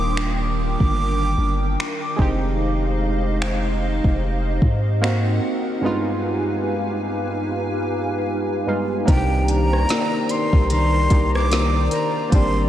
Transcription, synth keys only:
0.00 2.14 G3 medium
0.00 2.14 A#3 medium
0.00 2.15 D4 medium
0.00 2.16 F4 medium
2.16 4.97 G#3 medium
2.16 4.98 C4 medium
2.16 4.99 D#4 medium
2.22 5.00 G4 medium
5.02 5.83 A#3 medium
5.02 5.84 C4 medium
5.02 5.84 D#4 medium
5.02 5.84 F#4 medium
5.81 8.62 G2 medium
5.81 8.63 G#3 medium
5.81 8.63 B3 medium
5.85 8.64 D#4 medium
5.85 8.65 F4 medium
8.66 9.07 G2 medium
8.66 9.08 G#3 medium
8.66 9.08 B3 medium
8.66 9.08 D#4 medium
8.66 9.09 F4 medium
9.05 11.05 A#3 medium
9.05 11.06 D4 medium
9.05 11.07 D#4 medium
9.11 9.17 F4 medium
9.17 11.11 G4 medium
11.10 12.29 A#3 soft
11.10 12.32 D4 soft
11.10 12.33 D#4 soft
11.10 12.33 G4 medium
12.30 12.68 A#3 medium
12.30 12.68 C4 medium
12.30 12.68 D4 medium
12.35 12.68 G3 medium

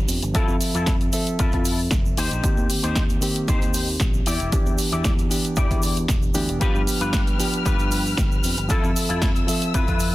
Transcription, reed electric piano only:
0.00 0.31 F3 medium
0.00 0.32 B3 medium
0.00 0.32 D4 medium
0.00 0.32 G4 medium
0.33 1.10 F3 medium
0.33 1.10 C4 medium
0.33 1.11 A4 loud
0.33 1.10 E5 medium
1.12 2.16 F3 medium
1.12 2.16 C4 medium
1.12 2.17 A4 medium
1.12 2.16 E5 medium
2.43 3.19 D#3 medium
2.43 3.19 A#3 medium
2.43 3.19 C4 medium
2.43 3.19 G4 medium
3.21 4.24 D#3 medium
3.21 4.25 A#3 medium
3.21 4.25 C4 medium
3.21 4.25 G4 medium
4.51 5.27 E3 medium
4.51 5.28 B3 medium
4.51 5.28 D4 medium
4.51 5.28 G4 medium
5.29 6.32 E3 medium
5.29 6.32 B3 medium
5.29 6.33 D4 medium
5.29 6.33 G4 medium
6.34 6.58 E3 medium
6.34 6.58 B3 medium
6.34 6.58 D4 medium
6.34 6.58 G4 loud
6.60 7.36 F3 medium
6.60 7.36 B3 medium
6.60 7.37 D4 medium
6.60 7.37 G4 medium
7.38 8.66 F3 medium
7.38 8.67 B3 medium
7.38 8.67 D4 medium
7.38 8.67 G4 medium
8.69 9.45 F3 medium
8.69 9.45 C4 medium
8.69 9.46 A4 medium
8.69 9.45 E5 medium
9.47 10.15 F3 medium
9.47 10.15 C4 medium
9.47 10.15 A4 medium
9.47 10.15 E5 medium

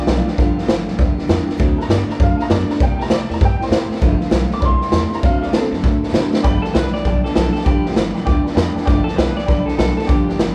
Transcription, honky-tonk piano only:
0.00 0.34 A3 medium
0.00 0.34 B3 medium
0.00 0.26 F4 medium
0.00 0.27 D5 medium
0.39 0.85 A3 medium
0.39 0.86 B3 medium
0.39 0.86 F4 medium
1.59 1.82 F#3 medium
1.59 1.82 C4 medium
1.59 1.82 E4 medium
1.82 1.91 A#5 loud
1.91 2.09 D5 medium
2.12 2.21 A#5 medium
2.23 2.40 F5 loud
2.42 2.51 A#5 loud
2.52 2.70 D5 loud
2.71 2.81 A#5 medium
2.80 3.03 A#3 medium
2.80 3.03 D4 medium
2.80 3.04 E4 medium
2.80 3.01 G5 loud
3.02 3.12 A#5 loud
3.14 3.31 D5 loud
3.34 3.43 A#5 medium
3.45 3.62 G5 loud
3.63 3.91 C5 medium
4.01 4.59 A3 medium
4.01 4.59 B3 medium
4.01 4.59 F4 medium
4.54 4.63 D6 loud
4.61 5.20 A#3 medium
4.61 5.21 D4 medium
4.61 5.21 E4 medium
4.61 4.63 B5 medium
4.65 4.93 C6 loud
4.96 5.13 C6 medium
5.15 5.24 A#5 medium
5.23 5.45 F#3 medium
5.23 5.46 C4 medium
5.23 5.46 E4 medium
5.23 5.43 F5 loud
5.45 5.54 D5 medium
5.56 5.73 C4 medium
5.56 5.74 A4 loud
6.43 6.55 D5 loud
6.43 6.56 G5 loud
6.43 6.56 B5 loud
6.63 6.70 D5 medium
6.63 6.70 G5 medium
6.63 6.71 A5 medium
6.75 6.87 D5 medium
6.75 6.87 G5 medium
6.75 6.88 B5 medium
6.93 7.00 D5 medium
6.93 7.01 G5 medium
6.93 7.01 B5 medium
7.06 7.17 D5 loud
7.06 7.18 G5 loud
7.06 7.18 A5 loud
7.24 7.31 D5 medium
7.24 7.31 G5 medium
7.24 7.32 D6 medium
7.35 7.47 D5 medium
7.35 7.47 G5 medium
7.35 7.48 A5 medium
7.55 7.62 D5 medium
7.55 7.62 G5 medium
7.55 7.63 D6 medium
7.66 7.77 D5 loud
7.66 7.78 G5 medium
7.66 7.78 B5 loud
7.85 7.92 D5 medium
7.85 7.92 G5 medium
7.85 7.93 B5 medium
7.95 8.07 D5 medium
7.95 8.08 G5 medium
7.95 8.08 B5 medium
8.14 8.21 D5 medium
8.14 8.22 G5 medium
8.14 8.22 B5 loud
8.25 8.38 D5 loud
8.25 8.38 G5 loud
8.25 8.38 D6 loud
8.43 8.51 D5 medium
8.43 8.52 G5 medium
8.43 8.55 A5 medium
8.43 8.52 B5 medium
8.54 8.67 D5 medium
8.54 8.74 G5 medium
8.54 8.68 B5 loud
8.74 8.82 D5 loud
8.74 8.83 G5 medium
8.74 8.83 A5 medium
8.85 8.98 D5 loud
8.85 8.98 G5 loud
8.85 8.99 D6 loud
9.05 9.12 D5 medium
9.05 9.13 G5 medium
9.05 9.14 A5 medium
9.16 9.29 D5 medium
9.16 9.29 G5 medium
9.16 9.30 B5 medium
9.35 9.43 D5 medium
9.35 9.43 G5 medium
9.35 9.44 B5 medium
9.46 9.59 D5 loud
9.46 9.59 G5 medium
9.46 9.60 B5 loud
9.67 9.74 D5 medium
9.67 9.74 G5 medium
9.76 9.89 D5 medium
9.76 9.90 G5 medium
9.76 9.90 B5 medium
9.95 10.03 D5 medium
9.95 10.04 G5 medium
9.95 10.04 B5 medium
10.06 10.19 D5 medium
10.06 10.20 G5 medium
10.06 10.20 D6 loud
10.27 10.35 D5 medium
10.27 10.35 G5 medium
10.27 10.36 A5 medium
10.39 10.51 D5 medium
10.39 10.51 G5 medium
10.39 10.52 B5 medium

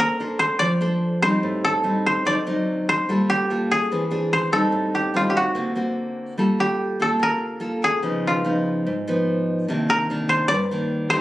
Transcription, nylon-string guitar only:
0.00 0.57 A#3 medium
0.00 0.15 D4 soft
0.00 0.15 A4 medium
0.00 0.16 C5 medium
0.20 0.60 D4 soft
0.20 0.60 A4 soft
0.20 0.61 C5 medium
0.61 1.41 F3 medium
0.81 1.19 D4 medium
0.81 1.19 A4 soft
0.81 1.19 C5 medium
1.22 1.81 G3 soft
1.22 1.81 C4 medium
1.22 1.81 D#4 medium
1.43 2.23 A2 medium
1.84 2.23 G3 soft
1.84 2.24 C4 medium
1.84 2.23 D#4 medium
2.25 3.06 D3 medium
2.25 2.37 F#3 soft
2.25 2.38 C4 medium
2.25 2.38 D#4 medium
2.47 3.05 F#3 medium
2.47 3.05 C4 medium
2.47 3.05 D#4 medium
3.09 3.89 G3 medium
3.09 3.46 A#3 medium
3.09 3.47 F4 medium
3.09 3.46 A4 medium
3.50 3.89 A#3 medium
3.50 3.89 F4 soft
3.50 3.89 A4 medium
3.91 4.52 E3 medium
3.91 4.03 C4 medium
3.91 4.03 D4 medium
3.91 4.03 G#4 medium
4.11 4.49 C4 soft
4.11 4.49 D4 medium
4.11 4.49 G#4 medium
4.52 5.11 G3 medium
4.52 5.11 C4 medium
4.52 5.11 D#4 medium
4.72 5.53 A2 medium
5.14 5.53 G3 soft
5.14 5.54 C4 medium
5.14 5.54 D#4 medium
5.55 6.35 D3 medium
5.55 5.72 A#3 medium
5.55 5.73 C4 soft
5.55 5.73 F#4 medium
5.75 6.34 A#3 medium
5.75 6.34 C4 medium
5.75 6.35 F#4 medium
6.38 7.18 G3 medium
6.38 6.97 A#3 soft
6.38 6.97 F4 medium
6.38 6.97 A4 medium
7.00 7.58 A#3 medium
7.00 7.58 F4 medium
7.20 8.00 D3 medium
7.60 7.99 A#3 medium
7.60 7.99 F4 medium
7.60 7.99 A4 medium
8.02 8.83 C#3 medium
8.02 8.41 F3 medium
8.02 8.41 B3 soft
8.02 8.41 D#4 medium
8.44 8.85 F3 medium
8.44 8.86 B3 soft
8.44 8.86 D#4 medium
8.86 9.66 G#2 medium
9.08 9.65 F3 medium
9.08 9.66 B3 medium
9.08 9.66 D#4 medium
9.68 10.49 C3 medium
9.68 10.06 D#3 soft
9.68 10.07 A#3 medium
9.68 10.07 D4 medium
10.10 10.51 D#3 medium
10.10 10.51 A#3 medium
10.10 10.51 D4 medium
10.50 11.21 G2 medium
10.71 11.09 D#3 medium
10.71 11.09 A#3 medium
10.71 11.10 D4 medium
11.13 11.21 A3 medium
11.13 11.21 D#4 medium
11.13 11.21 G4 medium

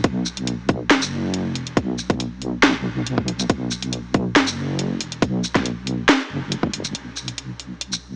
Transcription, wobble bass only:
0.04 0.89 B1 loud
0.91 1.51 F#1 loud
1.51 1.75 F1 loud
1.77 2.62 B1 medium
2.63 3.48 B1 loud
3.50 4.34 B1 loud
4.36 4.96 F#1 loud
4.96 5.21 F1 loud
5.22 6.07 B1 loud
6.30 6.93 F#1 loud
6.95 8.15 B1 medium

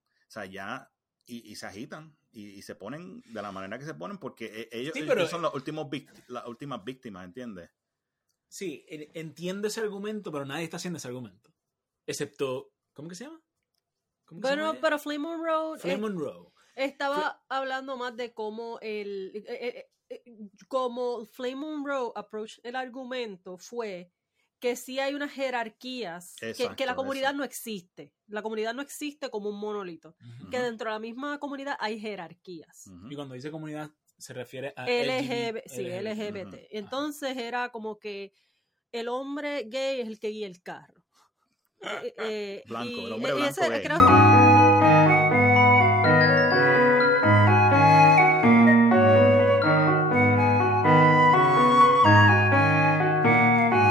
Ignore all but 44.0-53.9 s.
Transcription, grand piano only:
44.08 44.29 F#4 medium
44.33 44.54 B3 medium
44.57 44.78 B4 medium
44.82 45.03 D#4 medium
45.06 45.28 F#4 medium
45.31 45.74 B3 medium
45.80 46.01 F#4 medium
46.04 46.46 B3 medium
46.52 46.73 F#4 medium
46.75 46.97 B3 medium
46.99 47.20 B4 medium
47.23 47.44 D#4 medium
47.47 47.68 F#4 medium
47.71 48.13 C#4 medium
48.19 48.40 F#4 medium
48.43 48.85 A#3 medium
48.91 49.12 F#4 medium
49.15 49.36 B3 medium
49.39 49.60 B4 medium
49.63 49.85 D#4 medium
49.87 50.09 F#4 medium
50.11 50.54 B3 medium
50.60 50.81 F#4 medium
50.85 51.27 B3 medium
51.33 51.54 F#4 medium
51.57 51.78 B3 medium
51.81 52.02 B4 medium
52.05 52.26 D#4 medium
52.29 52.50 F#4 soft
52.52 52.94 C#4 medium
53.00 53.21 F#4 medium
53.24 53.66 A#3 medium
53.72 53.90 F#4 medium

